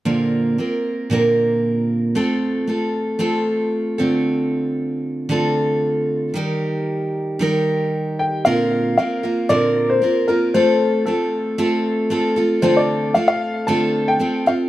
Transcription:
X:1
M:4/4
L:1/16
Q:"Swing 16ths" 1/4=114
K:Bb
V:1 name="Upright piano"
z16 | z16 | z16 | z12 z2 g2 |
f4 f4 d3 c3 B2 | c4 A8- A2 z2 | c d3 f f3 a3 g3 f2 |]
V:2 name="Steel-string acoustic guitar"
[B,,D,B,CFB]4 [B,CFB]4 [B,,D,B,CFB]8 | [A,CFA]4 [A,CFA]4 [A,CFA]6 [D,A,CFA]2- | [D,A,CFA]8 [D,A,CFA]8 | [E,G,EGB]8 [E,G,EGB]8 |
[B,,D,B,CFB]4 [B,CFB]2 [B,CFB]2 [B,,D,B,CFB]4 [B,CFB]2 [B,CFB]2 | [A,CFA]4 [A,CFA]4 [A,CFA]4 [A,CFA]2 [CFA]2 | [D,A,CFA]4 [A,CFA]4 [D,A,CFA]4 [A,CFA]2 [CFA]2 |]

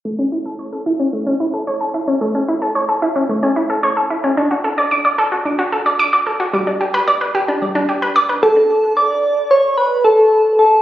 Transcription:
X:1
M:4/4
L:1/16
Q:1/4=111
K:Amix
V:1 name="Soft synth lead"
z16 | z16 | z16 | z12 z2 A2- |
A2 d4 c2 B2 A4 A2 |]
V:2 name="Synth arpeggio sound"
A, C E A c A E C A, C E A c A E C | A, C E A c A E C A, C E A c A E C | D F A d d' d A F D F A d d' d A F | G, D G B d B G D G, D G B d B G D |
z16 |]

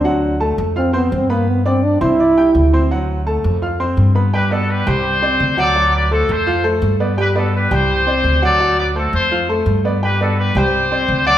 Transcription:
X:1
M:4/4
L:1/8
Q:1/4=169
K:G
V:1 name="Trumpet section"
z8 | z8 | z8 | [GB] [FA] [GB] [Gc]4 [Ad]- |
[Ad] [Bd] [FA] [Ac]2 z3 | [GB] [FA] [GB] [Gc]4 [Ad]- | [Ad] [Bd] [FA] [Ac]2 z3 | [GB] [FA] [GB] [Gc]4 [Ad] |]
V:2 name="Upright piano"
[F,Ff]2 [A,Aa]2 [=F=f=f'] [Ccc']2 [B,Bb]- | [B,Bb] [Ddd']2 [Ccc'] [Ddd'] [Ggg']2 [Ccc'] | [F,Ff]2 [A,Aa]2 [=F=f=f'] [Ccc']2 [B,Bb] | [G,Gg] [B,Bd]2 [G,Gg]2 [Ccd]2 [F,Ff] |
[F,Ff]2 [A,Ac]2 [=F,=F=f] [A,Ac]2 [B,Bd] | [G,Gg] [B,Bd]2 [G,Gg]2 [Ccd]2 [F,Ff] | [F,Ff]2 [A,Ac]2 [=F,=F=f] [A,Ac]2 [B,Bd] | [G,Gg] [B,Bd]2 [G,Gg]2 [Ccd]2 [F,Ff] |]
V:3 name="Trombone"
D2 z2 C B, C _B, | B, C D E4- E | z8 | z8 |
z8 | z8 | z8 | z8 |]
V:4 name="Upright bass" clef=bass
D,,3 =F,,3 G,,2- | G,,3 C,,3 D,,2- | D,,3 =F,,3 G,,2- | G,,3 C,,3 D,,2- |
D,,3 =F,,3 G,,2- | G,,3 C,,3 D,,2- | D,,3 =F,,3 G,,2- | G,,3 C,,3 D,,2 |]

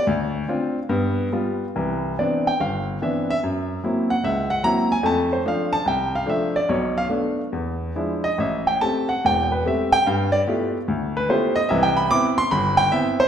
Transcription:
X:1
M:4/4
L:1/8
Q:"Swing" 1/4=145
K:G
V:1 name="Grand piano"
z8 | [K:C] z2 d g f2 e e | z3 ^f e f ^a _a | a c f a g f e d |
^c f z4 z _e | e g a ^f g B e g | f d z3 B c _e | (3e g b d' c' b g e c |]
V:2 name="Grand piano"
D,,2 [CD=F] z [G,,B,]2 [G,B,F] z | [K:C] [C,,E,]2 [E,B,CD] z G,,,2 [E,B,CD] z | ^F,,2 [^F,^A,^B,E] z ^C,,2 [F,A,B,E] z | [F,,A,]2 [F,A,D] z C,,2 [F,A,D] z |
[B,,,B,,]2 [A,B,D] z E,,2 [F,^G,DE] z | A,,,2 [A,CG] z [E,,,E,,]2 [A,CG] z | G,,2 [A,B,EFG] z D,,2 [A,B,EFG] z | [C,,E,]2 [B,CE] z G,,,2 [B,CE] z |]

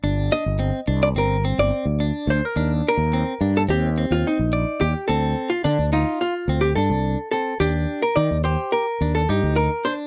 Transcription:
X:1
M:9/8
L:1/16
Q:3/8=71
K:Eblyd
V:1 name="Hollow-body jazz guitar"
z2 e4- e d B2 z d4- d c B- | B z B4- B A G3 F E4 G2 | A3 F D2 E2 F3 G A4 A2 | G3 B d2 c2 B3 A G2 B2 c2 |]
V:2 name="Clean electric guitar"
D4 C2 D2 C2 C4 D4 | D4 C2 D2 C2 C4 d4 | C4 D2 F4 C2 D4 C2 | D4 E2 G4 D2 E4 D2 |]
V:3 name="Fretless electric bass" clef=bass
G,,,2 z G,,,2 z C,,2 G,,,3 G,,, z D,,2 z D,, z | E,,2 z E,,2 z G,,2 E,,3 E,, z B,,,2 z E,, z | D,,2 z2 D, D,,2 z3 D,,2 G,, C,,2 z3 | E,,2 z2 E, E,,2 z3 E,,2 G,, D,,2 z3 |]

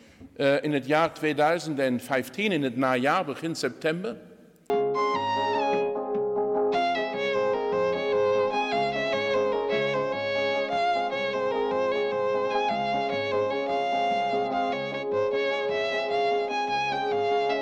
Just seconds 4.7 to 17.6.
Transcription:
X:1
M:5/8
L:1/16
Q:1/4=151
K:Fm
V:1 name="Violin"
z2 c'2 b4 a2 | z8 z2 | f2 =e2 d2 c2 B2 | c2 d2 c4 a2 |
f2 =e2 d2 c2 B3/2 e/2 | d2 c2 d6 | f4 d2 c2 B2 | c2 d2 c4 a2 |
f4 d2 c2 d2 | f8 f2 | d2 d2 c2 d4 | =e4 f4 a2 |
a2 g2 f4 =e2 |]
V:2 name="Hammered dulcimer"
z2 [A,DFA]2 z2 [A,DFA]2 [A,DFA]2 | z2 [A,CFA]2 z2 [A,CFA]2 [A,CFA]2 | z2 [A,CFA]2 z2 [A,CFA]2 [A,CFA]2 | z2 [A,CFA]2 z2 [A,CFA]2 [A,CFA]2 |
z2 [A,DFA]2 z2 [A,DFA]2 [A,DFA]2 | z2 [A,DFA]2 z2 [A,DFA]2 [A,DFA]2 | z2 [A,CFA]2 z2 [A,CFA]2 [A,CFA]2 | z2 [A,CFA]2 z2 [A,CFA]2 [A,CFA]2 |
z2 [A,DFA]2 z2 [A,DFA]2 [A,DFA]2 | z2 [A,CFA]2 z2 [A,CFA]2 [A,CFA]2 | z2 [A,DFA]2 z2 [A,DFA]2 [A,DFA]2 | z2 [A,CFA]2 z2 [A,CFA]2 [A,CFA]2 |
z2 [A,DFA]2 z2 [A,DFA]2 [A,DFA]2 |]
V:3 name="Upright bass" clef=bass
D,,2 z2 A,,,6 | F,,2 z2 C,,6 | F,,4 C,,6 | F,,4 C,,6 |
D,,4 A,,,6 | D,,4 A,,,6 | F,,4 C,,6 | F,,4 C,,6 |
D,,4 A,,,6 | F,,4 C,,6 | D,,4 A,,,2 z4 | F,,4 C,,2 z4 |
D,,4 A,,,2 z4 |]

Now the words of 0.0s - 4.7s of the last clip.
uh, in het jaar 2015, in het najaar, begin september,